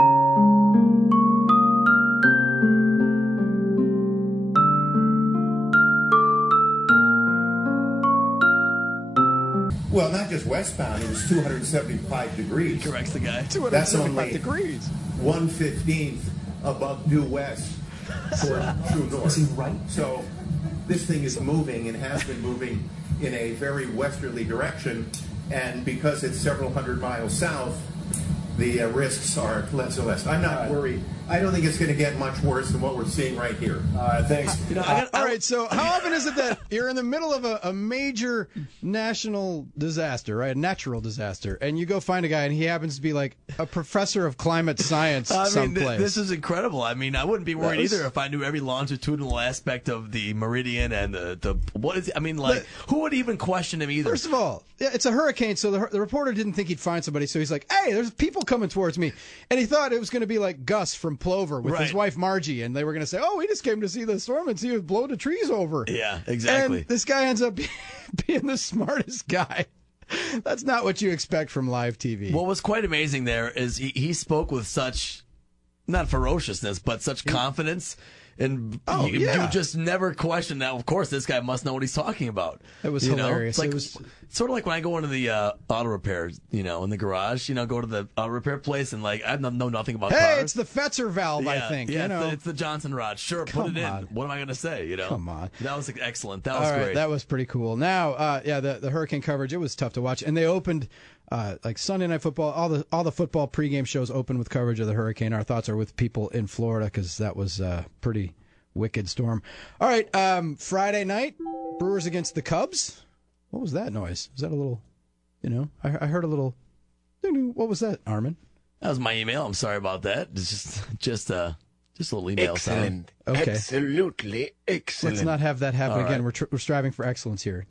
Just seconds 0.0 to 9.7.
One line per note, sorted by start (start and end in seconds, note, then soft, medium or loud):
0.00 2.28 C#3 medium
0.00 1.02 D#5 soft
0.00 0.69 A#5 medium
0.36 2.28 G#3 medium
0.74 2.68 A#3 medium
1.12 1.50 C#6 medium
1.47 4.00 F4 soft
1.47 1.87 D#6 medium
1.86 2.21 F6 medium
2.23 2.98 C3 medium
2.23 3.73 G6 medium
2.62 4.94 A3 medium
3.00 4.60 C3 medium
3.38 4.60 G3 soft
3.77 6.77 C4 soft
4.55 6.94 D3 medium
4.55 5.76 E6 medium
4.94 6.95 A3 soft
5.34 7.86 F4 soft
5.73 6.13 F6 medium
6.11 6.95 A4 medium
6.11 6.52 D6 medium
6.51 6.90 E6 medium
6.89 9.21 A#2 medium
6.89 8.07 F6 medium
7.27 9.21 F3 medium
7.65 9.22 C#4 medium
8.03 8.39 C#6 medium
8.41 9.70 F4 medium
8.41 8.94 F6 medium
9.16 9.70 C3 medium
9.16 9.70 E6 medium
9.53 9.70 G3 soft